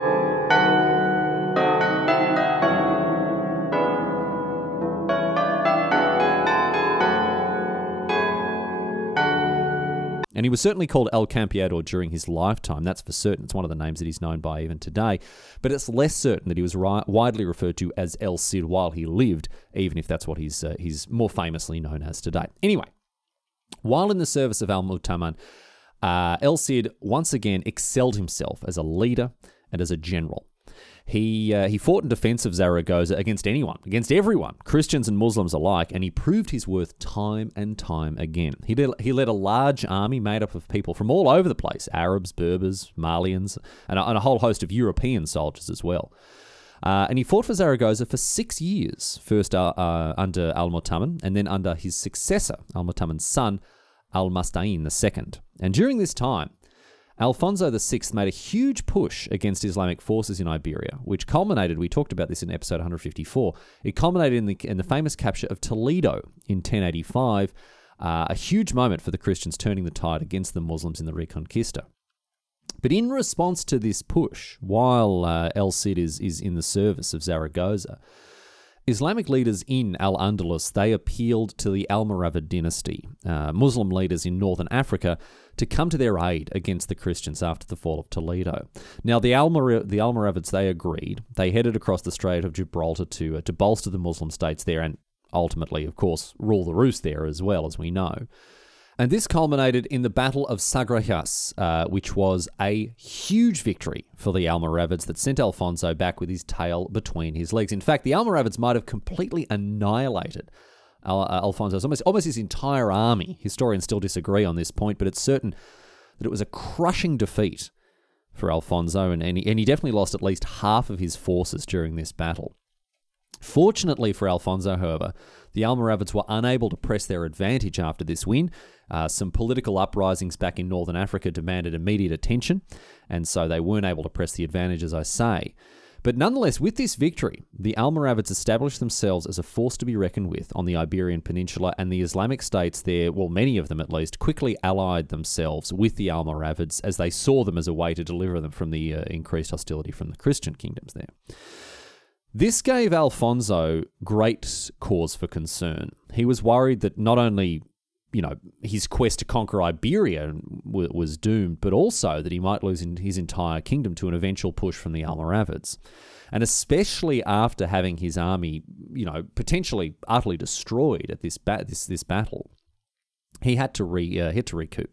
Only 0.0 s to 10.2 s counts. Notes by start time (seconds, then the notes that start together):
Already playing: C4 A4 G#5
0.50 D#3 F#5
1.56 C4 A4 D#5
1.81 F#5
2.08 E5
2.36 D#5
2.62 E3 C#5
3.72 B3 G#4 B4
4.81 E3
5.09 C#5
5.37 D5
5.65 E5
5.91 B3 G#4 F#5
6.20 G#5
6.47 A5
6.74 G#5
7.00 F#3 F#5
8.09 A3 F#4 G#5
9.16 D3 F#5